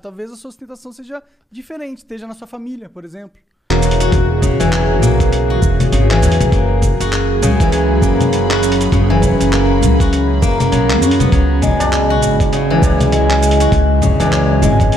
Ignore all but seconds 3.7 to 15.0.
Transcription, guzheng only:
Already playing: C#3 E3 F#3 A#3 F#4
4.00 F#4
4.42 C#3
4.60 E3
4.72 F#3
5.02 A#3
5.50 F#4
5.92 C#3
6.10 E3
6.22 F#3
6.52 A#3
7.00 F#4
7.42 C#3
7.60 E3
7.72 F#3
8.02 A#3
8.50 F#4
8.92 C#3
9.10 E3
9.22 F#3
9.52 A#3
10.00 F#4
10.42 A#3
10.60 A#3
10.72 F#3
11.02 F#4
11.20 B3
11.32 F#3
11.62 G#3
12.10 F#4
12.52 C#3
12.70 E3
12.82 F#3
13.12 G#3
13.60 F#4
14.02 C#3
14.20 E3
14.32 F#3
14.62 G#3

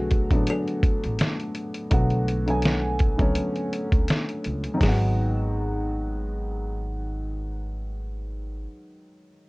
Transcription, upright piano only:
Already playing: D3 F#3 A3 B3 F#4
0.30 D3 F#3 A3 B3
0.35 D4
1.90 D3 F#3 A3 B3 F#4
2.46 D3 F#3 A3 B3 G#5
3.17 D3 F#3 A3 B3
3.21 C#4
4.74 D#3 F#3
4.81 G#3 B3
4.88 F#4

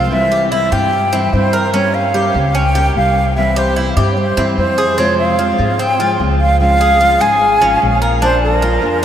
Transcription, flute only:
0.12 E5
0.52 E5
0.72 G5
1.33 C5
1.74 C#5
1.94 F5
2.55 G5
2.96 F5
3.36 E5
3.58 C5
4.12 C#5
4.17 C5
4.58 C5
4.99 C#5
5.19 F5
5.79 G5
6.41 F5
6.61 F5
7.21 G#5
8.22 C5
8.43 A#4

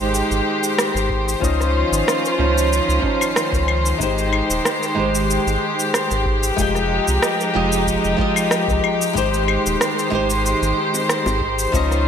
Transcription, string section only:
Already playing: D#3 G#3 G4 C5
1.41 D#3 C#4 F4
4.01 G#3 G4
6.58 F3 D#4
9.14 D#3 G#3 C5
11.75 C#4 F4

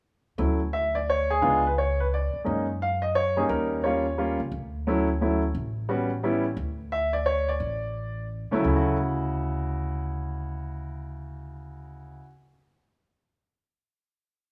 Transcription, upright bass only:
0.38 D2
1.42 C#2
2.33 muted upright bass stroke
2.46 F#2
3.49 D#2
4.40 C#2
4.52 D2
5.55 A1
6.57 D2
7.60 A1
8.52 muted upright bass stroke
8.64 D2

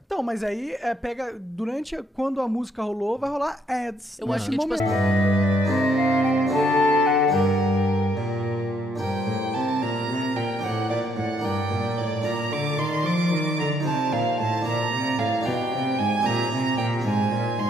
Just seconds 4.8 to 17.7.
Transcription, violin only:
Already playing: A4
4.91 B4
5.71 C5
6.52 A4
7.34 A#4
9.00 G5
9.54 A5
9.83 A#5
10.36 G5
10.64 F#5
10.90 D5
11.17 F#5
11.45 G5
11.98 D5
12.25 A#5
12.53 D6
12.79 C6
13.06 D6
13.60 A#5
13.85 A5
14.13 F5
14.40 A5
14.66 A#5
15.19 F5
15.46 G5
15.99 G#5
16.26 A#5
16.78 G5
17.05 G#5
17.60 C6

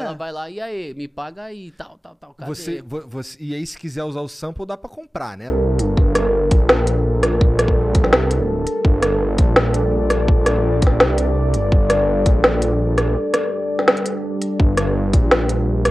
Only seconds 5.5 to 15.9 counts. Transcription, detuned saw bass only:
Already playing: C2
5.79 G1
5.97 G1
6.51 A#1
7.95 A#1
8.13 C2
8.40 D1
8.85 G1
9.39 A#1
10.82 A#1
11.00 C2
11.54 G1
11.72 G1
12.26 A#1
14.60 G1
15.13 A#1

